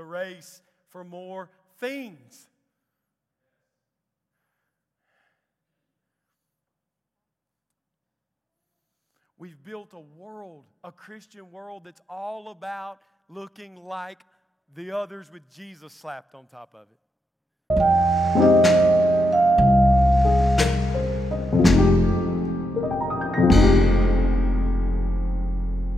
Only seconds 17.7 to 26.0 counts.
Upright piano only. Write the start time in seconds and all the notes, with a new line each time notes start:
Already playing: D#4 F4 G#4
18.35 G#3 C4 D#4
18.40 G4
20.25 G#4
20.60 A#4
20.94 C5
21.31 D#5
21.53 F2
21.59 F3
21.65 G#3
21.72 D#4
21.78 G4
22.76 A#4
22.83 D#5
22.91 G5
23.01 A#5
23.10 D#6
23.21 G6
23.34 A#6
23.38 F2
23.43 F3
23.49 G#3
23.56 D#4
23.62 G4